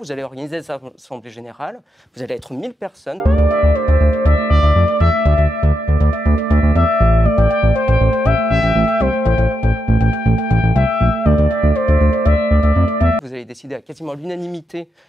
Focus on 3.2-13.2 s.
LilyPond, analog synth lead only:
\new Staff \with { instrumentName = "Analog synth lead" } { \time 4/4 \key a \phrygian \tempo 4 = 120 d''4 c''4 d''8 d''4 e''8~ | e''8 r2 r8 e''4 | d''4 c''4 e''8 e''4 c''8~ | c''8 r2 r8 e''4 |
d''4 c''4 d''8 d''4 e''8 | }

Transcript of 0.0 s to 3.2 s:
Vous allez organiser des assemblées générales. Vous allez être 1000 personnes.